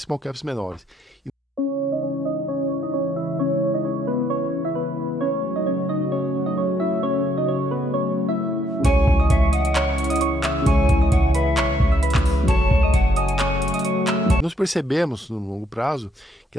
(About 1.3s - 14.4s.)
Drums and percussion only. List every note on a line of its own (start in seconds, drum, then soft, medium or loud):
8.85 kick loud
8.85 closed hi-hat medium
9.07 kick loud
9.30 kick loud
9.30 closed hi-hat medium
9.53 closed hi-hat medium
9.65 closed hi-hat medium
9.76 clap loud
9.76 closed hi-hat medium
9.98 closed hi-hat medium
10.04 closed hi-hat medium
10.10 closed hi-hat medium
10.16 closed hi-hat medium
10.21 closed hi-hat medium
10.44 clap loud
10.44 closed hi-hat medium
10.66 kick loud
10.66 closed hi-hat medium
10.89 kick loud
10.89 closed hi-hat medium
11.12 kick loud
11.12 closed hi-hat medium
11.35 closed hi-hat medium
11.57 clap loud
11.57 closed hi-hat medium
11.80 kick loud
12.03 closed hi-hat medium
12.10 closed hi-hat medium
12.15 kick medium
12.15 clap loud
12.15 closed hi-hat soft
12.26 open hi-hat medium
12.48 kick loud
12.48 closed hi-hat medium
12.71 kick loud
12.94 kick loud
12.94 closed hi-hat medium
13.16 closed hi-hat medium
13.28 closed hi-hat medium
13.39 clap loud
13.39 closed hi-hat medium
13.62 closed hi-hat medium
13.68 closed hi-hat medium
13.74 closed hi-hat medium
13.79 closed hi-hat medium
13.85 closed hi-hat medium
14.07 clap loud
14.07 closed hi-hat medium
14.30 kick loud
14.30 closed hi-hat medium